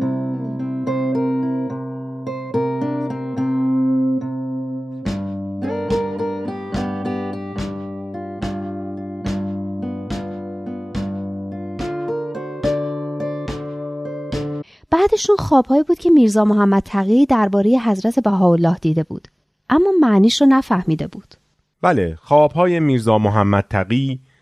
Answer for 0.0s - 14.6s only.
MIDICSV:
0, 0, Header, 1, 3, 480
1, 0, Start_track
1, 0, Tempo, 841515
1, 970, Time_signature, 4, 2, 24, 8
1, 8343, End_track
2, 0, Start_track
2, 0, Title_t, "Steel-string acoustic guitar"
2, 0, Program_c, 0, 25
2, 0, Note_on_c, 0, 55, 44
2, 0, Note_on_c, 0, 60, 87
2, 7, Note_on_c, 0, 48, 61
2, 10, Note_on_c, 0, 64, 47
2, 331, Note_off_c, 0, 60, 0
2, 339, Note_on_c, 0, 60, 40
2, 487, Note_off_c, 0, 48, 0
2, 494, Note_on_c, 0, 48, 66
2, 496, Note_on_c, 0, 72, 87
2, 653, Note_off_c, 0, 72, 0
2, 655, Note_on_c, 0, 70, 81
2, 806, Note_off_c, 0, 64, 0
2, 813, Note_on_c, 0, 64, 43
2, 952, Note_off_c, 0, 48, 0
2, 952, Note_off_c, 0, 64, 0
2, 954, Note_off_c, 0, 60, 0
2, 968, Note_on_c, 0, 48, 69
2, 1290, Note_off_c, 0, 70, 0
2, 1292, Note_on_c, 0, 72, 79
2, 1441, Note_off_c, 0, 48, 0
2, 1446, Note_off_c, 0, 72, 0
2, 1448, Note_on_c, 0, 48, 71
2, 1448, Note_on_c, 0, 70, 90
2, 1605, Note_on_c, 0, 62, 84
2, 1766, Note_off_c, 0, 62, 0
2, 1769, Note_on_c, 0, 60, 86
2, 1848, Note_off_c, 0, 55, 0
2, 1912, Note_off_c, 0, 48, 0
2, 1919, Note_off_c, 0, 60, 0
2, 1919, Note_on_c, 0, 48, 67
2, 1926, Note_on_c, 0, 60, 84
2, 2087, Note_off_c, 0, 70, 0
2, 2395, Note_off_c, 0, 48, 0
2, 2402, Note_on_c, 0, 48, 63
2, 2865, Note_off_c, 0, 48, 0
2, 2882, Note_on_c, 0, 43, 71
2, 2886, Note_off_c, 0, 60, 0
2, 3204, Note_on_c, 0, 59, 40
2, 3210, Note_on_c, 0, 62, 73
2, 3218, Note_on_c, 0, 70, 86
2, 3353, Note_off_c, 0, 43, 0
2, 3356, Note_on_c, 0, 43, 70
2, 3362, Note_off_c, 0, 62, 0
2, 3363, Note_off_c, 0, 70, 0
2, 3368, Note_on_c, 0, 62, 79
2, 3372, Note_on_c, 0, 70, 88
2, 3521, Note_off_c, 0, 62, 0
2, 3526, Note_off_c, 0, 70, 0
2, 3528, Note_on_c, 0, 62, 66
2, 3533, Note_on_c, 0, 70, 82
2, 3677, Note_off_c, 0, 59, 0
2, 3679, Note_on_c, 0, 59, 46
2, 3687, Note_off_c, 0, 62, 0
2, 3690, Note_off_c, 0, 70, 0
2, 3695, Note_on_c, 0, 67, 85
2, 3832, Note_off_c, 0, 43, 0
2, 3834, Note_on_c, 0, 43, 73
2, 3849, Note_off_c, 0, 59, 0
2, 3851, Note_off_c, 0, 67, 0
2, 3856, Note_on_c, 0, 59, 80
2, 3861, Note_on_c, 0, 67, 78
2, 4012, Note_off_c, 0, 59, 0
2, 4014, Note_off_c, 0, 67, 0
2, 4020, Note_on_c, 0, 59, 72
2, 4024, Note_on_c, 0, 67, 85
2, 4174, Note_off_c, 0, 59, 0
2, 4175, Note_off_c, 0, 67, 0
2, 4182, Note_on_c, 0, 67, 88
2, 4303, Note_off_c, 0, 43, 0
2, 4310, Note_on_c, 0, 43, 68
2, 4643, Note_on_c, 0, 65, 44
2, 4779, Note_off_c, 0, 43, 0
2, 4785, Note_off_c, 0, 65, 0
2, 4800, Note_on_c, 0, 43, 71
2, 4803, Note_on_c, 0, 65, 48
2, 5111, Note_off_c, 0, 65, 0
2, 5118, Note_on_c, 0, 65, 42
2, 5266, Note_off_c, 0, 43, 0
2, 5273, Note_on_c, 0, 43, 70
2, 5604, Note_on_c, 0, 59, 47
2, 5756, Note_off_c, 0, 43, 0
2, 5757, Note_off_c, 0, 65, 0
2, 5762, Note_on_c, 0, 43, 63
2, 5765, Note_on_c, 0, 65, 44
2, 6075, Note_off_c, 0, 59, 0
2, 6082, Note_on_c, 0, 59, 45
2, 6096, Note_off_c, 0, 67, 0
2, 6238, Note_off_c, 0, 43, 0
2, 6245, Note_on_c, 0, 43, 72
2, 6562, Note_off_c, 0, 65, 0
2, 6569, Note_on_c, 0, 65, 47
2, 6707, Note_off_c, 0, 59, 0
2, 6709, Note_off_c, 0, 43, 0
2, 6710, Note_off_c, 0, 65, 0
2, 6731, Note_on_c, 0, 50, 62
2, 6734, Note_on_c, 0, 65, 80
2, 6891, Note_off_c, 0, 65, 0
2, 6891, Note_on_c, 0, 70, 71
2, 7040, Note_off_c, 0, 70, 0
2, 7042, Note_on_c, 0, 72, 78
2, 7050, Note_on_c, 0, 66, 39
2, 7201, Note_off_c, 0, 50, 0
2, 7208, Note_on_c, 0, 50, 67
2, 7210, Note_on_c, 0, 74, 83
2, 7523, Note_off_c, 0, 74, 0
2, 7528, Note_off_c, 0, 72, 0
2, 7530, Note_on_c, 0, 74, 85
2, 7537, Note_on_c, 0, 72, 45
2, 7687, Note_off_c, 0, 50, 0
2, 7694, Note_off_c, 0, 72, 0
2, 7694, Note_on_c, 0, 50, 70
2, 7696, Note_on_c, 0, 72, 42
2, 8008, Note_off_c, 0, 72, 0
2, 8015, Note_on_c, 0, 72, 44
2, 8168, Note_off_c, 0, 50, 0
2, 8175, Note_on_c, 0, 50, 68
2, 8343, Note_off_c, 0, 50, 0
2, 8343, Note_off_c, 0, 66, 0
2, 8343, Note_off_c, 0, 72, 0
2, 8343, Note_off_c, 0, 74, 0
2, 8343, End_track
3, 0, Start_track
3, 0, Title_t, "Drums"
3, 2888, Note_on_c, 9, 36, 62
3, 2945, Note_off_c, 9, 36, 0
3, 3368, Note_on_c, 9, 36, 61
3, 3425, Note_off_c, 9, 36, 0
3, 3846, Note_on_c, 9, 36, 64
3, 3903, Note_off_c, 9, 36, 0
3, 4326, Note_on_c, 9, 36, 60
3, 4383, Note_off_c, 9, 36, 0
3, 4805, Note_on_c, 9, 36, 61
3, 4862, Note_off_c, 9, 36, 0
3, 5284, Note_on_c, 9, 36, 59
3, 5341, Note_off_c, 9, 36, 0
3, 5763, Note_on_c, 9, 36, 61
3, 5821, Note_off_c, 9, 36, 0
3, 6244, Note_on_c, 9, 36, 60
3, 6301, Note_off_c, 9, 36, 0
3, 6726, Note_on_c, 9, 36, 55
3, 6783, Note_off_c, 9, 36, 0
3, 7207, Note_on_c, 9, 36, 56
3, 7264, Note_off_c, 9, 36, 0
3, 7689, Note_on_c, 9, 36, 61
3, 7746, Note_off_c, 9, 36, 0
3, 8170, Note_on_c, 9, 36, 61
3, 8227, Note_off_c, 9, 36, 0
3, 8343, End_track
0, 0, End_of_file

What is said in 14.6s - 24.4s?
بعدشون خوابهایی بود که میرزا محمد تقی درباره حضرت بهاءالله دیده بود. اما معنیش رو نفهمیده بود. بله خوابهای میرزا محمد تقی